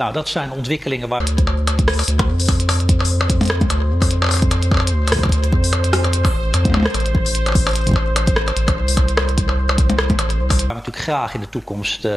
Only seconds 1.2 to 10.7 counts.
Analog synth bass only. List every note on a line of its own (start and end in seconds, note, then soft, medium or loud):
1.20 2.03 D2 loud
2.08 2.30 D2 loud
2.28 3.65 F2 medium
3.70 3.92 D2 loud
3.90 4.93 F2 loud
4.92 5.27 D2 loud
5.32 5.54 D2 loud
5.53 6.29 F2 loud
6.34 6.53 A1 loud
6.54 6.76 F2 loud
6.74 6.88 D2 medium
6.94 8.52 A1 loud
8.57 8.78 A1 loud
8.77 10.14 C2 loud
10.19 10.41 A1 loud
10.39 10.70 C2 medium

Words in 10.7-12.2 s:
we natuurlijk graag in de toekomst